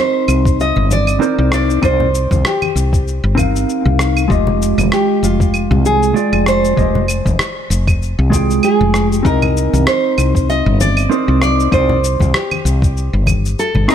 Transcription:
Already playing: C4 D#4 A#4 D#5
0.00 C5
0.28 C2, claves, shaker
0.45 kick, shaker
0.60 D#5, shaker
0.76 G1, low conga
0.91 D5, high conga, shaker
1.07 claves, shaker
1.20 C4 D#4 A#4 C5, shaker
1.38 C2
1.52 D5, cross-stick, shaker
1.70 shaker
1.82 C2 C4 D#4 A#4 C5 D5, kick, claves, shaker
2.00 low conga
2.15 shaker
2.31 C2, kick, high conga, shaker
2.45 G4, cross-stick, shaker
2.62 high conga, claves
2.75 C2, shaker
2.93 kick, shaker
3.08 shaker
3.24 G1
3.35 C4 D#4 A#4, kick, high conga, claves, shaker
3.39 F5
3.56 shaker
3.69 shaker
3.85 C2, low conga
3.99 cross-stick, shaker
4.17 claves, shaker
4.28 F1 G#3 F4 G4 D#5, kick, shaker
4.47 low conga
4.62 shaker
4.78 F1, high conga, claves, shaker
4.92 G4, cross-stick, shaker
5.23 F1 F4, shaker
5.40 kick, shaker
5.54 claves, shaker
5.71 C2, low conga
5.85 G#4, high conga, shaker
6.03 shaker
6.14 G#3 F4 D5 G5, shaker
6.33 F1, claves
6.46 C5, cross-stick, shaker
6.65 shaker
6.76 F1 G#3 F4 G4 D#5, kick, shaker
6.95 low conga
7.08 claves, shaker
7.26 F1, kick, high conga, shaker
7.39 cross-stick, shaker
7.70 F1, shaker
7.87 kick, claves, shaker
8.02 shaker
8.19 C2
8.30 G#3 F4 G#4 G5, kick, high conga, shaker
8.50 shaker
8.63 G#4, claves, shaker
8.81 F1, low conga
8.94 cross-stick, shaker
9.09 G4, shaker
9.23 C2 C4 D#4 A#4 D#5, kick, shaker
9.42 low conga, claves
9.57 shaker
9.73 C2, high conga, shaker
9.87 C5, cross-stick, shaker
10.18 C2, claves, shaker
10.35 kick, shaker
10.50 D#5, shaker
10.66 G1, low conga
10.81 D5, high conga, shaker
10.97 claves, shaker
11.10 C4 D#4 A#4 C5, shaker
11.28 C2
11.42 D5, cross-stick, shaker
11.60 shaker
11.71 C2 C4 D#4 A#4 C5 D5, kick, claves, shaker
11.89 low conga
12.04 shaker
12.20 C2, kick, high conga, shaker
12.34 G4, cross-stick, shaker
12.51 high conga, claves
12.65 C2, shaker
12.82 kick, shaker
12.97 shaker
13.13 G1
13.27 kick, high conga, claves, shaker
13.45 shaker
13.59 A4, shaker
13.75 G1, low conga
13.88 C4 D#4 A#4 D#5, cross-stick, shaker

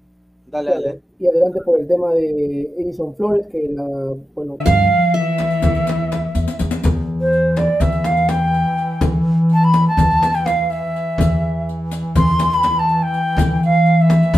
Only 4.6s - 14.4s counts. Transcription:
Already playing: C5
4.65 G2 F3 F5, riq, frame drum, darbuka dum
5.14 E3 E5
5.38 riq, darbuka tek, frame drum
5.50 riq, darbuka ka
5.62 E2, riq, darbuka dum, frame drum
5.75 riq, darbuka ka
5.87 riq, darbuka tek, frame drum
6.12 riq, darbuka tek, frame drum
6.35 E2, riq
6.48 riq
6.59 E2, riq
6.71 riq
6.83 E2 E3, riq, frame drum, darbuka dum
7.09 darbuka ka
7.21 C5
7.33 riq
7.56 D5, riq, darbuka tek, frame drum
7.80 E2 E5, riq, frame drum, darbuka dum
7.92 riq
8.04 F5, riq, darbuka tek, frame drum
8.17 riq
8.29 G5, riq, darbuka tek, frame drum
8.54 riq
8.78 riq, darbuka ka
9.01 E3, riq, frame drum, darbuka dum
9.28 darbuka ka
9.49 A5, riq
9.64 B5
9.73 riq, darbuka tek, frame drum
9.88 A5
9.97 E2, riq, frame drum, darbuka dum
10.11 riq
10.23 riq, darbuka tek, frame drum
10.35 G5, riq
10.46 F5, riq, darbuka tek, frame drum
10.70 E5, riq
10.96 riq, darbuka ka
11.18 E2 E3, riq, frame drum, darbuka dum
11.44 darbuka ka
11.69 riq
11.91 riq, darbuka tek
12.15 E2 C6, riq, frame drum, darbuka dum
12.28 riq
12.39 riq, darbuka tek, frame drum
12.52 B5, riq
12.63 riq, darbuka tek, frame drum
12.79 A5
12.89 riq
13.03 G5
13.13 riq, darbuka ka
13.37 E3, riq, darbuka dum, frame drum
13.63 F5, riq, darbuka ka
13.86 riq
14.01 E5
14.09 riq, darbuka tek, frame drum
14.23 riq
14.34 E2, riq, frame drum

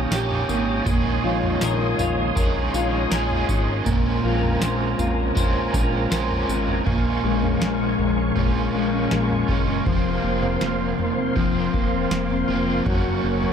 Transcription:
Already playing: A#2 D#3 A#3 C#4 G4 C#5 G5 A#5 D#6
0.11 A#1 D#3 A#3 C#4 G4, snare, tambourine
0.16 G4
0.31 floor tom
0.49 G#1 A#3, tambourine
0.85 A#1 A#2 D#3 C#5 G#5 C6 D#6, kick, floor tom, tambourine
0.89 G#3 C#4 G#4
1.24 A#1 F4
1.43 floor tom
1.61 A#1 A#4, snare, tambourine
1.99 A#1 F4, floor tom, tambourine
2.35 A#1 D#3 G#3 C#4 A#4, kick, floor tom, tambourine
2.41 G#4
2.74 A#1 F4, tambourine
3.10 A#1 D#3 G#3 C#4 A#4, snare, tambourine
3.15 G#4
3.30 floor tom
3.48 G#1 C#4, kick, tambourine
3.84 A#1 A#2 G#3 A#4 A#5, kick, floor tom, tambourine
3.89 C4 C#4 F4
4.24 A#1 F4
4.43 floor tom
4.61 A#1 C5, snare, tambourine
4.99 A#1 F4, floor tom, tambourine
5.35 A#1 G#3 C4 C#4 C5, kick, floor tom, tambourine
5.40 F4
5.74 A#1 F4, kick, tambourine
6.10 A#1 G#3 C4 C#4 C5, snare, tambourine
6.15 F4
6.31 floor tom
6.48 G#1 C#4, tambourine
6.68 floor tom
6.85 A#1 A#2 F3 A#4 F5 G#5 C#6, kick, floor tom
6.89 G#3 C#4 F4
7.05 C#4
7.24 A#1 G#3
7.43 C#4, floor tom
7.62 A#1 G#3, snare
7.80 C#4
7.99 A#1 G#3, floor tom
8.18 C#4
8.36 A#1 A#2 F3 G#3 C#4, kick, floor tom
8.41 F4
8.55 C#4
8.74 A#1 G#3
8.93 C#4
9.11 A#1 G#3, snare
9.30 C#4, floor tom
9.48 F#1 G#3 C#4 F4, kick
9.53 G#3
9.68 C#4
9.84 F1 F2 C3 F3 A#4 C5 C6, kick, floor tom
9.90 A#3 C4 F4
10.05 C4
10.24 F1 A#3
10.43 C4, floor tom
10.61 F1 A#3, snare
10.80 C4
10.99 F1 A#3, floor tom
11.17 C4
11.36 F1 F3 A#3 C4, kick, floor tom
11.41 F4
11.55 C4
11.74 F1 A#3, kick
11.92 C4
12.11 F1 A#3, snare
12.30 C4, floor tom
12.48 F1 A#3 C4 F4
12.53 F3
12.68 C4
12.84 F#1 F#2 C#3 F#3 C#5 F#5 C#6, kick, floor tom
12.89 A#3 C#4 F#4
13.04 C#4
13.23 F#1 A#3
13.42 C#4, floor tom

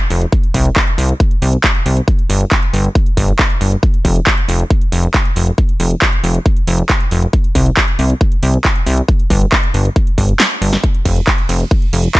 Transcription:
0.10 F1, open hi-hat
0.21 closed hi-hat
0.32 kick, closed hi-hat
0.43 closed hi-hat
0.54 C2, kick, open hi-hat
0.65 closed hi-hat
0.76 kick, clap, closed hi-hat
0.87 closed hi-hat
0.98 C2, open hi-hat
1.09 closed hi-hat
1.20 kick, closed hi-hat
1.31 closed hi-hat
1.42 C2, open hi-hat
1.53 closed hi-hat
1.64 kick, clap, closed hi-hat
1.75 closed hi-hat
1.86 C2, open hi-hat
1.97 closed hi-hat
2.08 kick, closed hi-hat
2.19 closed hi-hat
2.30 G1, open hi-hat
2.41 closed hi-hat
2.51 kick, clap, closed hi-hat
2.62 closed hi-hat
2.73 G1, open hi-hat
2.84 closed hi-hat
2.95 kick, closed hi-hat
3.06 closed hi-hat
3.17 G1, kick, open hi-hat
3.28 closed hi-hat
3.39 kick, clap, closed hi-hat
3.50 closed hi-hat
3.61 G1, open hi-hat
3.72 closed hi-hat
3.83 kick, closed hi-hat
3.94 closed hi-hat
4.05 F1, kick, open hi-hat
4.16 closed hi-hat
4.27 kick, clap, closed hi-hat
4.38 closed hi-hat
4.49 F1, open hi-hat
4.60 closed hi-hat
4.70 kick, closed hi-hat
4.81 closed hi-hat
4.92 F1, open hi-hat
5.03 closed hi-hat
5.14 kick, clap, closed hi-hat
5.25 closed hi-hat
5.36 F1, open hi-hat
5.47 closed hi-hat
5.58 kick, closed hi-hat
5.69 closed hi-hat
5.80 F1, open hi-hat
5.91 closed hi-hat
6.02 kick, clap, closed hi-hat
6.13 closed hi-hat
6.24 F1, open hi-hat
6.35 closed hi-hat
6.46 kick, closed hi-hat
6.57 closed hi-hat
6.67 F1, open hi-hat
6.78 closed hi-hat
6.89 kick, clap, closed hi-hat
7.00 closed hi-hat
7.11 F1, open hi-hat
7.22 closed hi-hat
7.33 kick, closed hi-hat
7.44 closed hi-hat
7.55 C2, kick, open hi-hat
7.66 closed hi-hat
7.77 kick, clap, closed hi-hat
7.88 closed hi-hat
7.99 C2, open hi-hat
8.10 closed hi-hat
8.21 kick, closed hi-hat
8.32 closed hi-hat
8.43 C2, open hi-hat
8.54 closed hi-hat
8.65 kick, clap, closed hi-hat
8.76 closed hi-hat
8.86 C2, open hi-hat
8.97 closed hi-hat
9.08 kick, closed hi-hat
9.19 closed hi-hat
9.30 G1, kick, open hi-hat
9.41 closed hi-hat
9.52 kick, clap, closed hi-hat
9.63 closed hi-hat
9.74 G1, open hi-hat
9.85 closed hi-hat
9.96 kick, closed hi-hat
10.07 closed hi-hat
10.18 G1, kick, open hi-hat
10.29 closed hi-hat
10.40 snare, clap, closed hi-hat
10.51 closed hi-hat
10.62 G1, open hi-hat
10.73 snare
10.84 kick, closed hi-hat
10.95 closed hi-hat
11.05 F1, kick, open hi-hat, ride
11.16 closed hi-hat
11.27 kick, clap, closed hi-hat
11.38 closed hi-hat
11.49 F1, open hi-hat, ride
11.60 closed hi-hat
11.71 kick, closed hi-hat
11.82 closed hi-hat
11.93 F1, open hi-hat, ride
12.04 closed hi-hat
12.15 kick, clap, closed hi-hat

